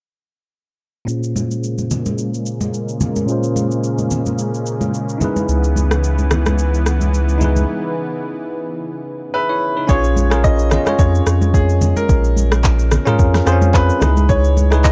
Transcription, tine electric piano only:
1.05 3.23 A#2 medium
1.05 3.24 C#4 medium
1.05 3.24 F4 medium
1.10 3.25 G#4 medium
1.10 3.26 C5 medium
3.25 5.16 A#2 medium
3.25 5.16 C#4 medium
3.25 5.17 F4 medium
3.30 5.18 G#4 medium
3.30 5.19 C5 medium
5.18 7.36 D#4 medium
5.18 7.37 E4 medium
5.22 7.38 G#4 medium
5.22 7.39 B4 medium
7.38 9.28 D#4 medium
7.38 9.30 E4 medium
7.42 9.31 G#4 medium
7.42 9.32 B4 medium
9.34 9.49 G#4 medium
9.34 9.48 E5 medium
9.49 9.76 E4 medium
9.49 9.75 C#5 medium
9.77 10.03 D#4 medium
9.77 10.03 B4 medium
9.87 10.22 C#4 medium
9.87 10.22 F4 medium
9.87 10.23 G#4 medium
9.87 10.23 C#5 loud
10.30 10.63 C#4 medium
10.30 10.64 F4 medium
10.30 10.64 G#4 medium
10.30 10.65 A#4 medium
10.70 10.83 C#4 medium
10.70 10.83 F4 medium
10.70 10.84 G#4 medium
10.70 10.85 D#5 medium
10.85 11.73 C#4 medium
10.85 11.74 F4 medium
10.85 11.75 G#4 medium
10.85 11.75 C#5 medium
13.05 13.39 C#4 medium
13.05 13.39 F4 medium
13.05 13.40 G#4 medium
13.05 13.40 A#4 loud
13.45 13.53 C4 medium
13.45 13.92 F4 medium
13.45 13.92 G#4 medium
13.45 13.93 C5 loud
13.52 13.94 C#4 medium
14.00 14.56 D#4 medium
14.00 14.57 E4 medium
14.00 14.57 G#4 medium
14.00 14.58 B4 medium
14.70 14.91 D#4 medium
14.70 14.91 E4 medium
14.70 14.91 G#4 medium
14.70 14.91 B4 medium

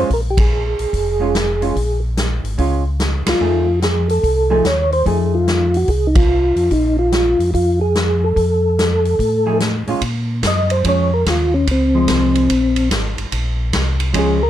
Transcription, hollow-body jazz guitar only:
1.20 1.33 G#3 medium
1.20 1.33 C#4 medium
1.20 1.33 F4 medium
1.61 1.74 G#3 medium
1.61 1.75 C#4 medium
1.61 1.75 F4 medium
2.58 2.82 G#3 medium
2.58 2.83 C#4 medium
2.58 2.83 F4 medium
3.40 3.65 F3 medium
3.40 3.65 A3 medium
3.40 3.65 D#4 medium
3.40 3.66 G#4 medium
4.50 4.63 F3 medium
4.50 4.63 A3 medium
4.50 4.63 D#4 medium
4.50 4.64 G#4 medium
5.05 5.69 F3 medium
5.05 5.69 A3 medium
5.05 5.69 D#4 medium
5.05 5.69 G#4 medium
9.46 9.59 F3 medium
9.46 9.60 A3 medium
9.46 9.59 D#4 medium
9.46 9.60 G#4 medium
9.88 10.01 G#3 medium
9.88 10.01 C#4 medium
9.88 10.01 F4 medium
10.85 11.09 F3 medium
10.85 11.09 G#3 medium
10.85 11.10 C#4 medium
11.95 12.47 F3 medium
11.95 12.47 G#3 medium
14.13 14.38 F3 medium
14.13 14.39 G#3 medium
14.13 14.39 C#4 medium

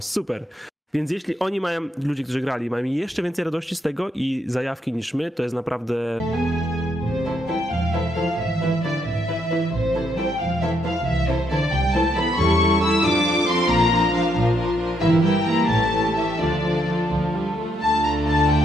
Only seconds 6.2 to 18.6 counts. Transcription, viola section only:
6.20 6.32 A3 soft
6.32 6.82 B3 soft
7.26 7.33 E3 soft
7.26 7.33 E4 soft
7.48 7.56 E3 soft
7.48 7.55 E4 soft
7.93 8.01 E3 soft
7.93 8.01 E4 soft
8.16 8.23 E3 soft
8.16 8.23 E4 soft
8.62 8.70 E3 soft
8.62 8.69 E4 soft
8.85 8.92 E3 soft
8.85 8.92 E4 soft
9.29 9.36 E3 soft
9.29 9.36 E4 soft
9.51 9.58 E3 soft
9.51 9.58 E4 soft
9.95 10.02 E3 soft
9.95 10.02 E4 soft
10.17 10.24 E3 soft
10.17 10.24 E4 soft
10.62 10.69 E3 soft
10.62 10.69 E4 soft
10.84 10.91 E3 soft
10.84 10.91 E4 soft
11.29 11.36 E3 soft
11.29 11.36 E4 soft
11.51 11.58 E3 soft
11.51 11.58 E4 soft
11.94 12.02 E3 soft
11.94 12.01 E4 soft
12.16 12.23 E3 soft
12.16 12.23 E4 soft
12.38 12.59 G3 soft
12.38 12.59 E4 medium
12.60 12.82 G3 soft
12.60 12.82 E4 soft
12.83 13.04 G3 soft
12.83 13.04 E4 soft
13.06 13.25 F3 medium
13.06 13.25 D4 soft
13.26 13.46 F3 soft
13.26 13.47 D4 soft
13.48 13.69 F3 soft
13.48 13.69 D4 soft
13.70 13.91 F3 medium
13.70 13.91 D4 soft
13.92 14.12 F3 soft
13.92 14.12 D4 soft
14.13 14.34 F3 soft
14.13 14.34 D4 soft
14.35 14.56 F3 medium
14.35 14.56 D4 medium
14.57 14.78 F3 soft
14.57 14.78 D4 soft
14.79 15.01 F3 soft
14.79 15.00 D4 soft
15.00 15.22 E3 medium
15.00 15.22 E4 medium
15.23 15.45 E3 soft
15.23 15.45 E4 soft
15.47 15.68 E3 soft
15.47 15.69 E4 soft
15.69 15.91 E3 soft
15.69 15.92 C#4 soft
15.93 16.15 E3 soft
15.93 16.15 C#4 soft
16.16 16.39 E3 soft
16.16 16.39 C#4 soft
16.40 16.62 F3 soft
16.40 16.63 D4 soft
16.64 16.86 F3 soft
16.64 16.87 D4 soft
16.88 17.09 F3 soft
16.88 17.10 D4 soft
17.11 17.33 F3 soft
17.34 17.58 G3 soft
17.58 17.80 A3 soft
17.81 18.65 A3 medium
17.81 18.65 D4 soft

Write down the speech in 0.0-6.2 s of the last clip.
super. Więc jeśli oni mają, ludzie, którzy grali, mają jeszcze więcej radości z tego i zajawki niż my, to jest naprawdę